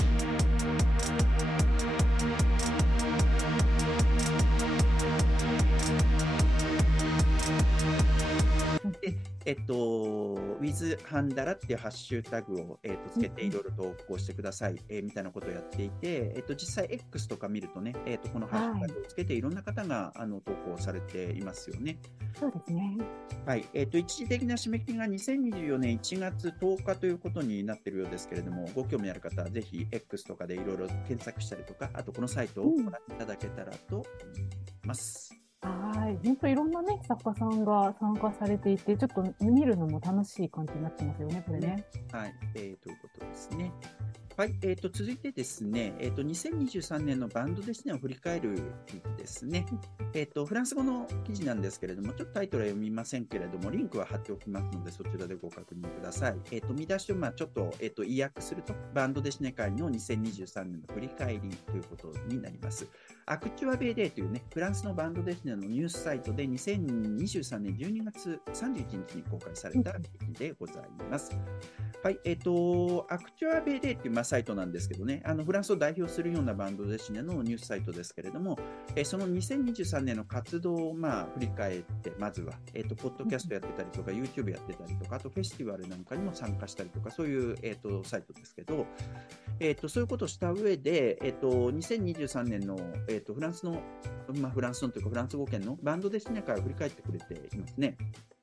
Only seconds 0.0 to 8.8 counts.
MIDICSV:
0, 0, Header, 1, 3, 480
1, 0, Start_track
1, 0, Tempo, 400000
1, 1913, Time_signature, 4, 2, 24, 8
1, 10532, End_track
2, 0, Start_track
2, 0, Title_t, "Supersaw synth"
2, 0, Program_c, 0, 81
2, 0, Note_on_c, 0, 39, 83
2, 0, Note_on_c, 0, 51, 75
2, 0, Note_on_c, 0, 58, 84
2, 7648, Note_off_c, 0, 58, 0
2, 7672, Note_on_c, 0, 63, 92
2, 10532, Note_off_c, 0, 39, 0
2, 10532, Note_off_c, 0, 51, 0
2, 10532, Note_off_c, 0, 63, 0
2, 10532, End_track
3, 0, Start_track
3, 0, Title_t, "Drums"
3, 232, Note_on_c, 9, 42, 52
3, 352, Note_off_c, 9, 42, 0
3, 472, Note_on_c, 9, 36, 90
3, 472, Note_on_c, 9, 42, 75
3, 592, Note_off_c, 9, 36, 0
3, 592, Note_off_c, 9, 42, 0
3, 712, Note_on_c, 9, 42, 52
3, 832, Note_off_c, 9, 42, 0
3, 952, Note_on_c, 9, 36, 95
3, 952, Note_on_c, 9, 42, 78
3, 1072, Note_off_c, 9, 36, 0
3, 1072, Note_off_c, 9, 42, 0
3, 1193, Note_on_c, 9, 42, 45
3, 1233, Note_off_c, 9, 42, 0
3, 1233, Note_on_c, 9, 42, 61
3, 1272, Note_off_c, 9, 42, 0
3, 1272, Note_on_c, 9, 42, 80
3, 1392, Note_off_c, 9, 42, 0
3, 1432, Note_on_c, 9, 36, 96
3, 1433, Note_on_c, 9, 42, 83
3, 1552, Note_off_c, 9, 36, 0
3, 1553, Note_off_c, 9, 42, 0
3, 1673, Note_on_c, 9, 42, 56
3, 1793, Note_off_c, 9, 42, 0
3, 1912, Note_on_c, 9, 36, 95
3, 1913, Note_on_c, 9, 42, 83
3, 2032, Note_off_c, 9, 36, 0
3, 2033, Note_off_c, 9, 42, 0
3, 2152, Note_on_c, 9, 42, 55
3, 2272, Note_off_c, 9, 42, 0
3, 2392, Note_on_c, 9, 36, 98
3, 2392, Note_on_c, 9, 42, 77
3, 2512, Note_off_c, 9, 36, 0
3, 2512, Note_off_c, 9, 42, 0
3, 2632, Note_on_c, 9, 42, 53
3, 2752, Note_off_c, 9, 42, 0
3, 2872, Note_on_c, 9, 36, 93
3, 2872, Note_on_c, 9, 42, 79
3, 2992, Note_off_c, 9, 36, 0
3, 2992, Note_off_c, 9, 42, 0
3, 3112, Note_on_c, 9, 42, 49
3, 3153, Note_off_c, 9, 42, 0
3, 3153, Note_on_c, 9, 42, 65
3, 3192, Note_off_c, 9, 42, 0
3, 3192, Note_on_c, 9, 42, 81
3, 3312, Note_off_c, 9, 42, 0
3, 3352, Note_on_c, 9, 36, 90
3, 3352, Note_on_c, 9, 42, 79
3, 3472, Note_off_c, 9, 36, 0
3, 3472, Note_off_c, 9, 42, 0
3, 3592, Note_on_c, 9, 42, 55
3, 3712, Note_off_c, 9, 42, 0
3, 3832, Note_on_c, 9, 36, 99
3, 3832, Note_on_c, 9, 42, 80
3, 3952, Note_off_c, 9, 36, 0
3, 3952, Note_off_c, 9, 42, 0
3, 4072, Note_on_c, 9, 42, 53
3, 4192, Note_off_c, 9, 42, 0
3, 4312, Note_on_c, 9, 36, 93
3, 4312, Note_on_c, 9, 42, 77
3, 4432, Note_off_c, 9, 36, 0
3, 4432, Note_off_c, 9, 42, 0
3, 4552, Note_on_c, 9, 42, 55
3, 4672, Note_off_c, 9, 42, 0
3, 4792, Note_on_c, 9, 36, 92
3, 4792, Note_on_c, 9, 42, 78
3, 4912, Note_off_c, 9, 36, 0
3, 4912, Note_off_c, 9, 42, 0
3, 5032, Note_on_c, 9, 42, 47
3, 5072, Note_off_c, 9, 42, 0
3, 5072, Note_on_c, 9, 42, 63
3, 5112, Note_off_c, 9, 42, 0
3, 5112, Note_on_c, 9, 42, 79
3, 5232, Note_off_c, 9, 42, 0
3, 5272, Note_on_c, 9, 36, 93
3, 5272, Note_on_c, 9, 42, 80
3, 5392, Note_off_c, 9, 36, 0
3, 5392, Note_off_c, 9, 42, 0
3, 5512, Note_on_c, 9, 42, 55
3, 5632, Note_off_c, 9, 42, 0
3, 5752, Note_on_c, 9, 36, 97
3, 5752, Note_on_c, 9, 42, 78
3, 5872, Note_off_c, 9, 36, 0
3, 5872, Note_off_c, 9, 42, 0
3, 5992, Note_on_c, 9, 42, 53
3, 6112, Note_off_c, 9, 42, 0
3, 6232, Note_on_c, 9, 36, 95
3, 6232, Note_on_c, 9, 42, 77
3, 6352, Note_off_c, 9, 36, 0
3, 6352, Note_off_c, 9, 42, 0
3, 6472, Note_on_c, 9, 42, 51
3, 6592, Note_off_c, 9, 42, 0
3, 6712, Note_on_c, 9, 36, 96
3, 6712, Note_on_c, 9, 42, 71
3, 6832, Note_off_c, 9, 36, 0
3, 6832, Note_off_c, 9, 42, 0
3, 6952, Note_on_c, 9, 42, 45
3, 6992, Note_off_c, 9, 42, 0
3, 6992, Note_on_c, 9, 42, 58
3, 7032, Note_off_c, 9, 42, 0
3, 7032, Note_on_c, 9, 42, 76
3, 7152, Note_off_c, 9, 42, 0
3, 7192, Note_on_c, 9, 36, 92
3, 7192, Note_on_c, 9, 42, 74
3, 7312, Note_off_c, 9, 36, 0
3, 7312, Note_off_c, 9, 42, 0
3, 7432, Note_on_c, 9, 42, 53
3, 7552, Note_off_c, 9, 42, 0
3, 7672, Note_on_c, 9, 36, 101
3, 7673, Note_on_c, 9, 42, 77
3, 7792, Note_off_c, 9, 36, 0
3, 7793, Note_off_c, 9, 42, 0
3, 7912, Note_on_c, 9, 42, 52
3, 8032, Note_off_c, 9, 42, 0
3, 8152, Note_on_c, 9, 36, 99
3, 8152, Note_on_c, 9, 42, 71
3, 8272, Note_off_c, 9, 36, 0
3, 8272, Note_off_c, 9, 42, 0
3, 8392, Note_on_c, 9, 42, 50
3, 8512, Note_off_c, 9, 42, 0
3, 8632, Note_on_c, 9, 36, 100
3, 8632, Note_on_c, 9, 42, 74
3, 8752, Note_off_c, 9, 36, 0
3, 8752, Note_off_c, 9, 42, 0
3, 8872, Note_on_c, 9, 42, 46
3, 8912, Note_off_c, 9, 42, 0
3, 8912, Note_on_c, 9, 42, 57
3, 8952, Note_off_c, 9, 42, 0
3, 8952, Note_on_c, 9, 42, 72
3, 9072, Note_off_c, 9, 42, 0
3, 9112, Note_on_c, 9, 36, 100
3, 9112, Note_on_c, 9, 42, 78
3, 9232, Note_off_c, 9, 36, 0
3, 9232, Note_off_c, 9, 42, 0
3, 9352, Note_on_c, 9, 42, 52
3, 9472, Note_off_c, 9, 42, 0
3, 9592, Note_on_c, 9, 36, 104
3, 9592, Note_on_c, 9, 42, 76
3, 9712, Note_off_c, 9, 36, 0
3, 9712, Note_off_c, 9, 42, 0
3, 9832, Note_on_c, 9, 42, 52
3, 9952, Note_off_c, 9, 42, 0
3, 10072, Note_on_c, 9, 36, 105
3, 10072, Note_on_c, 9, 42, 72
3, 10192, Note_off_c, 9, 36, 0
3, 10192, Note_off_c, 9, 42, 0
3, 10312, Note_on_c, 9, 42, 50
3, 10432, Note_off_c, 9, 42, 0
3, 10532, End_track
0, 0, End_of_file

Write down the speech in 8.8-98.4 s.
うんで、えっと、with ハンダラっていうハッシュタグを、えっとつけてうんいろいろ投稿してください、えーみたいなことをやっていて、えっと実際 X とか見るとね、えっとこのハッシュタグをつけていろんな方があの投稿されていますよね。そうですね。はい、えっ、と、一時的な締め切りが2024年1月10日ということになっているようですけれども、ご興味ある方はぜひ X とかでいろいろ検索したりとか、あとこのサイトをご覧いただけたらと思います。はい。本当いろんなね、作家さんが参加されていて、ちょっと見るのも楽しい感じになってますよね、これね。はい、えーということですね。はい、えー、と続いてですね、えー、と2023年のバンドですねを振り返る ですね。えー、とフランス語の記事なんですけれども、ちょっとタイトルは読みませんけれども、リンクは貼っておきますので、そちらでご確認ください。えー、と見出しをまあちょっと,、えー、と意訳すると、バンドデシネ会の2023年の振り返りということになります。ActuaBD というね、フランスのバンドデシネのニュースサイトで2023年12月31日に公開された記事でございます。はい、えっ、と、 ActuaBD っていう、ま、サイトなんですけどね、あのフランスを代表するようなバンドデシネのニュースサイトですけれども、えその2023年の活動を、まあ、振り返って、まずは、えっ、と、ポッドキャストやってたりとか、YouTube やってたりとか、あとフェスティバルなんかにも参加したりとか、そういう、えっ、と、サイトですけど、えっ、と、そういうことをした上で、えっ、と、2023年の、えっ、と、フランスの、まあ、フランスのというか、フランス語圏のバンドデシネ会を振り返ってくれていますね。